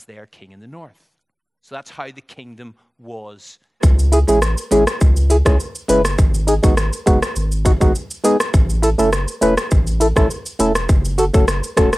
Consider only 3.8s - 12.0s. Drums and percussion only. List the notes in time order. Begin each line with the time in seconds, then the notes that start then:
3.83 kick, shaker
3.99 shaker
4.13 closed hi-hat, shaker
4.28 shaker
4.42 cross-stick, shaker
4.58 shaker
4.72 closed hi-hat, shaker
4.87 cross-stick, shaker
5.01 kick, shaker
5.17 shaker
5.30 closed hi-hat, shaker
5.46 kick, cross-stick, shaker
5.60 shaker
5.75 shaker
5.89 closed hi-hat, shaker
6.05 cross-stick, shaker
6.19 kick, shaker
6.34 shaker
6.48 closed hi-hat, shaker
6.64 kick, shaker
6.77 cross-stick, shaker
6.93 shaker
7.07 kick, closed hi-hat, shaker
7.23 cross-stick, shaker
7.36 shaker
7.52 shaker
7.66 kick, closed hi-hat, shaker
7.81 kick, shaker
7.95 shaker
8.11 shaker
8.24 closed hi-hat, shaker
8.40 cross-stick, shaker
8.54 kick, shaker
8.70 shaker
8.83 closed hi-hat, shaker
8.99 shaker
9.13 cross-stick, shaker
9.28 shaker
9.42 closed hi-hat, shaker
9.58 cross-stick, shaker
9.71 kick, shaker
9.87 shaker
10.01 closed hi-hat, shaker
10.17 kick, cross-stick, shaker
10.31 shaker
10.46 shaker
10.60 closed hi-hat, shaker
10.75 cross-stick, shaker
10.89 kick, shaker
11.05 shaker
11.18 closed hi-hat, shaker
11.34 kick, shaker
11.48 cross-stick, shaker
11.63 shaker
11.77 kick, cross-stick, closed hi-hat, shaker
11.93 cross-stick, shaker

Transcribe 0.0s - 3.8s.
their king in the north. So that's how the kingdom was